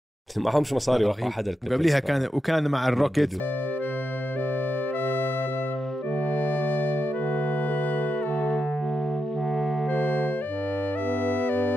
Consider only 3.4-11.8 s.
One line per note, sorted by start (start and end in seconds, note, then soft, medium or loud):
3.40 3.65 C3 soft
3.40 4.34 C4 soft
3.40 4.34 G4 soft
3.40 3.79 D5 medium
3.79 4.80 C3 soft
3.79 4.38 C5 medium
4.36 5.45 C4 soft
4.36 5.45 G4 soft
4.36 4.93 D5 medium
4.93 5.89 C3 soft
4.93 5.74 E5 medium
5.48 6.01 C4 soft
5.48 6.02 G4 soft
6.02 7.01 D3 soft
6.02 6.57 A3 soft
6.02 6.56 F#4 soft
6.02 7.09 D5 medium
6.57 7.67 A3 soft
6.57 7.66 F#4 soft
7.13 8.10 D3 soft
7.13 8.24 B4 medium
7.68 8.60 A3 soft
7.68 8.63 F#4 soft
8.22 9.21 D3 soft
8.22 8.78 A4 soft
8.77 9.86 A3 soft
8.77 9.87 F#4 soft
9.33 10.29 D3 medium
9.88 10.41 A3 soft
9.88 10.42 F#4 soft
9.88 10.43 C5 medium
10.42 11.37 G2 medium
10.42 10.97 D5 medium
10.96 11.77 B3 soft
10.96 11.77 G4 soft
10.96 11.51 E5 medium
11.49 11.77 G2 medium
11.49 11.77 D5 medium